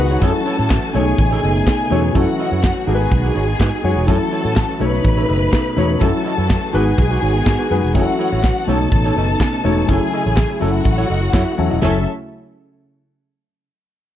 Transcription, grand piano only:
0.00 0.23 G#3 medium
0.00 0.23 D#4 medium
0.00 0.24 F#4 medium
0.00 0.23 B4 loud
0.22 0.92 F#3 medium
0.22 0.93 C#4 medium
0.22 0.93 E4 medium
0.22 0.29 G#4 medium
0.29 0.96 A4 medium
0.94 1.72 B2 medium
0.94 1.72 A3 medium
0.94 1.72 D#4 medium
0.94 1.73 C#5 loud
1.90 2.08 B2 loud
1.90 2.09 A3 medium
1.90 2.09 D#4 medium
1.90 2.09 C#5 loud
2.15 2.85 F#3 medium
2.15 2.86 C#4 medium
2.15 2.86 E4 medium
2.15 2.86 A4 loud
2.87 3.65 G#3 medium
2.87 3.65 D#4 medium
2.87 3.65 F#4 medium
2.87 2.94 A4 medium
2.95 3.68 B4 loud
3.83 4.02 G#3 medium
3.83 4.02 D#4 medium
3.83 4.02 F#4 medium
3.83 4.02 C#5 medium
4.07 4.78 F#3 medium
4.07 4.78 C#4 medium
4.07 4.79 E4 medium
4.07 4.79 A4 medium
4.80 5.58 B2 medium
4.80 5.58 A3 medium
4.80 5.58 D#4 medium
4.80 5.58 C#5 loud
5.76 5.95 B2 medium
5.76 5.95 A3 medium
5.76 5.95 D#4 medium
5.76 5.96 C#5 loud
6.01 6.72 F#3 medium
6.01 6.72 C#4 medium
6.01 6.72 E4 medium
6.01 6.72 A4 medium
6.74 7.51 G#3 loud
6.74 7.51 D#4 medium
6.74 7.51 F#4 medium
6.74 7.52 B4 loud
7.70 7.88 G#3 medium
7.70 7.88 D#4 medium
7.70 7.89 F#4 medium
7.70 7.89 B4 loud
7.94 8.65 F#3 medium
7.94 8.65 C#4 medium
7.94 8.65 E4 medium
7.94 8.01 G#4 medium
8.01 8.69 A4 medium
8.67 9.45 B2 medium
8.67 9.45 A3 medium
8.67 9.45 D#4 medium
8.67 9.46 C#5 medium
9.64 9.82 B2 medium
9.64 9.82 A3 medium
9.64 9.82 D#4 medium
9.64 9.82 C#5 loud
9.87 10.58 F#3 medium
9.87 10.59 C#4 medium
9.87 10.59 E4 medium
9.87 9.94 G#4 medium
9.94 10.60 A4 medium
10.60 11.38 F#3 medium
10.60 11.38 C#4 medium
10.60 11.38 E4 medium
10.60 11.39 A4 medium
11.34 11.56 E5 medium
11.58 11.76 F#3 medium
11.58 11.76 C#4 medium
11.58 11.76 E4 medium
11.58 11.76 A4 loud
11.58 11.80 C#5 medium
11.82 12.04 F#3 medium
11.82 12.04 C#4 medium
11.82 12.04 E4 medium
11.82 12.04 A4 medium

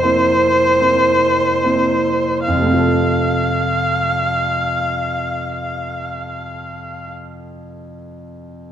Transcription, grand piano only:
0.00 2.48 F2 medium
0.00 0.03 A#3 soft
0.00 0.76 A#3 medium
0.00 0.03 C4 medium
0.00 0.76 C4 soft
0.00 0.04 E4 medium
0.00 0.76 E4 medium
0.80 1.59 A#3 soft
0.80 1.60 C4 soft
0.80 1.60 E4 soft
1.63 2.43 A#3 soft
1.63 2.43 C4 soft
1.63 2.43 E4 medium
2.48 7.16 F2 medium
2.54 7.22 C3 medium
2.61 7.29 A3 medium
2.67 7.35 C4 medium
2.73 7.41 F4 medium
2.79 7.47 A4 medium

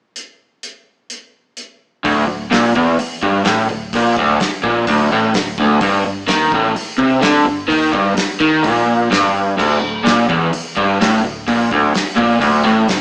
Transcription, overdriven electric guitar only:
2.04 2.26 D2 loud
2.27 2.47 D2 medium
2.50 2.74 A#2 loud
2.75 2.98 E2 loud
3.00 muted overdriven electric guitar stroke medium
3.22 3.44 G2 loud
3.44 3.68 A2 loud
3.70 3.89 D2 medium
3.95 4.17 A#2 loud
4.18 4.40 D2 loud
4.41 muted overdriven electric guitar stroke medium
4.63 4.86 A#2 loud
4.87 5.10 D2 loud
5.12 5.34 A2 loud
5.36 5.54 D2 medium
5.60 5.81 D2 loud
5.82 6.04 G2 loud
6.06 6.24 G2 medium
6.28 6.51 D#3 loud
6.54 6.75 A2 loud
6.76 muted overdriven electric guitar stroke medium
6.98 7.22 C3 loud
7.21 7.45 D3 loud
7.44 7.64 G2 medium
7.68 7.92 D#3 loud
7.92 8.14 G2 loud
8.16 muted overdriven electric guitar stroke medium
8.40 8.63 D#3 loud
8.63 9.10 A#2 loud
9.10 9.57 G2 loud
9.58 9.80 D2 loud
9.81 10.00 D2 medium
10.04 10.28 A#2 loud
10.29 10.52 E2 loud
10.53 muted overdriven electric guitar stroke medium
10.77 11.00 G2 loud
11.00 11.23 A2 loud
11.24 11.43 D2 medium
11.48 11.70 A#2 loud
11.72 11.94 D2 medium
11.95 muted overdriven electric guitar stroke medium
12.16 12.40 A#2 loud
12.41 12.64 D2 loud
12.66 12.88 A2 loud
12.90 13.01 D2 medium

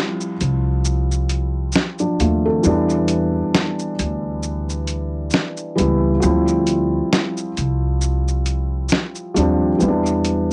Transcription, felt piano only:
0.00 0.32 F3 medium
0.00 0.32 G3 medium
0.00 0.33 C4 medium
0.00 0.34 E4 medium
2.00 2.19 F3 medium
2.00 2.18 D4 medium
2.20 2.44 A3 medium
2.20 2.44 F4 medium
2.45 2.88 C4 soft
2.45 2.88 A4 medium
2.63 3.90 E3 medium
2.63 3.91 G3 medium
2.63 3.91 B3 medium
2.63 3.92 D4 medium
5.76 6.10 E3 medium
5.76 6.10 G3 medium
5.76 6.11 B3 medium
5.76 6.11 E4 medium
6.20 7.48 F3 medium
6.20 7.48 G3 medium
6.20 7.49 C4 medium
6.20 7.50 E4 medium
9.34 9.68 F3 medium
9.34 9.69 G3 medium
9.34 9.69 C4 medium
9.34 9.70 D4 medium
9.78 10.52 E3 medium
9.78 10.52 G3 medium
9.78 10.52 B3 medium
9.78 9.88 C4 medium
9.88 10.52 D4 medium

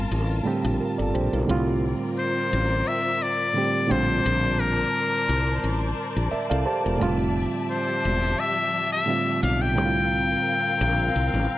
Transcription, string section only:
0.00 1.45 F4 medium
0.00 1.45 A#4 medium
0.00 1.44 A5 medium
1.48 3.87 C4 medium
1.48 3.87 F4 medium
1.48 3.87 A#4 medium
1.48 9.72 D5 medium
3.90 6.97 A#4 medium
3.90 6.97 C5 medium
3.90 9.72 A5 medium
7.00 9.73 F3 medium
7.00 9.73 G4 medium
7.00 9.73 E5 medium
9.75 11.58 C4 medium
9.75 11.58 A#4 medium
9.75 11.58 F5 medium

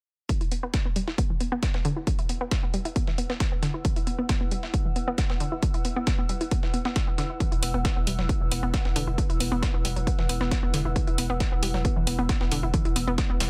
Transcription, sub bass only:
7.52 7.62 E1 medium
7.63 7.74 E1 loud
7.74 7.85 E1 medium
7.96 8.07 E1 medium
8.07 8.18 E1 loud
8.19 8.29 E1 medium
8.41 8.51 E1 medium
8.52 8.63 E1 medium
8.63 8.74 E1 medium
8.85 8.95 E1 medium
8.96 9.07 E1 loud
9.08 9.18 E1 medium
9.30 9.40 E1 medium
9.41 9.52 E1 loud
9.52 9.62 E1 medium
9.74 9.84 E1 medium
9.85 9.96 E1 loud
9.97 10.07 E1 medium
10.19 10.29 E1 medium
10.29 10.40 E1 loud
10.41 10.51 E1 medium
10.63 10.73 E1 medium
10.74 10.85 E1 loud
10.85 10.96 E1 medium
11.08 11.18 E1 medium
11.18 11.29 E1 loud
11.30 11.40 E1 medium
11.52 11.62 E1 medium
11.63 11.74 E1 loud
11.74 11.85 E1 medium
11.96 12.07 E1 medium
12.07 12.18 E1 loud
12.19 12.29 E1 medium
12.41 12.51 E1 medium
12.52 12.63 E1 loud
12.63 12.74 E1 medium
12.85 12.95 E1 medium
12.96 13.07 E1 loud
13.08 13.18 E1 medium
13.30 13.40 E1 medium
13.40 13.49 E1 loud

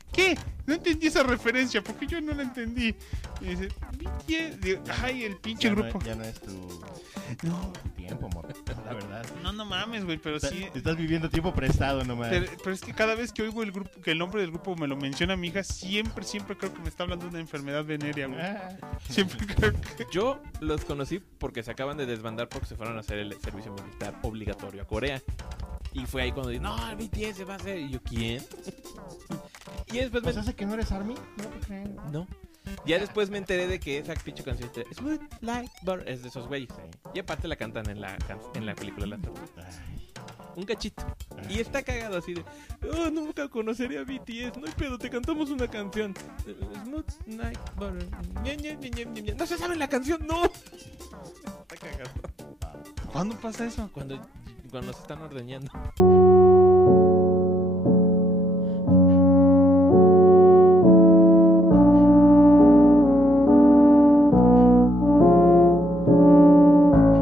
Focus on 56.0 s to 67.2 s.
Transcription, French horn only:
56.00 57.86 F#4 medium
58.87 59.92 C#4 medium
59.91 60.85 F#4 medium
60.83 61.62 E4 medium
61.63 61.73 E4 soft
61.71 63.05 D4 medium
63.03 63.48 C#4 medium
63.46 64.31 D4 medium
64.32 64.85 B3 medium
65.02 65.23 D4 medium
65.21 65.80 F4 medium
66.08 66.94 D4 medium
66.92 67.21 C#4 medium

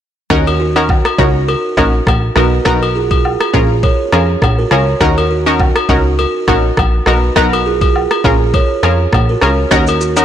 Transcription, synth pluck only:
0.30 0.72 C#4 loud
0.30 0.72 D#4 medium
0.30 0.72 F#4 medium
0.30 0.72 A#4 loud
0.76 0.97 C#4 medium
0.76 0.97 D#4 medium
0.76 0.97 F#4 medium
0.76 0.97 A#4 medium
1.18 1.41 C#4 medium
1.18 1.41 D#4 medium
1.18 1.41 F#4 medium
1.18 1.42 A#4 medium
1.77 2.00 C#4 medium
1.77 2.00 D#4 medium
1.77 2.00 F#4 medium
1.77 2.00 A#4 medium
2.36 2.63 B3 medium
2.36 2.63 D#4 medium
2.36 2.64 F#4 medium
2.36 2.64 A#4 medium
2.65 3.20 B3 medium
2.65 3.20 D#4 medium
2.65 3.20 F#4 medium
2.65 3.20 A#4 loud
3.53 3.76 C#4 medium
3.53 3.76 F4 medium
3.53 3.77 G#4 medium
3.53 3.77 A#4 medium
4.13 4.35 C#4 medium
4.13 4.35 F4 medium
4.13 4.36 G#4 medium
4.13 4.36 A#4 medium
4.71 4.94 C#4 medium
4.71 4.94 F4 medium
4.71 4.94 G#4 medium
4.71 4.94 A#4 medium
5.01 5.42 C#4 medium
5.01 5.42 D#4 medium
5.01 5.43 F#4 medium
5.01 5.43 A#4 loud
5.46 5.68 C#4 medium
5.46 5.68 D#4 medium
5.46 5.68 F#4 medium
5.46 5.68 A#4 medium
5.89 6.12 C#4 medium
5.89 6.12 D#4 medium
5.89 6.12 F#4 medium
5.89 6.12 A#4 medium
6.48 6.71 C#4 medium
6.48 6.71 D#4 medium
6.48 6.71 F#4 medium
6.48 6.71 A#4 medium
7.07 7.34 B3 medium
7.07 7.34 D#4 medium
7.07 7.34 F#4 medium
7.07 7.34 A#4 medium
7.36 7.91 B3 loud
7.36 7.91 D#4 medium
7.36 7.91 F#4 medium
7.36 7.91 A#4 loud
8.24 8.47 C#4 medium
8.24 8.47 F4 medium
8.24 8.47 G#4 medium
8.24 8.47 A#4 medium
8.83 9.06 C#4 medium
8.83 9.06 F4 medium
8.83 9.06 G#4 medium
8.83 9.06 A#4 medium
9.42 9.65 C#4 medium
9.42 9.65 F4 medium
9.42 9.65 G#4 medium
9.42 9.65 A#4 medium
9.71 10.13 C#4 medium
9.71 10.13 D#4 medium
9.71 10.13 F#4 medium
9.71 10.13 A#4 loud
10.17 10.24 C#4 medium
10.17 10.24 D#4 medium
10.17 10.24 F#4 medium
10.17 10.24 A#4 medium

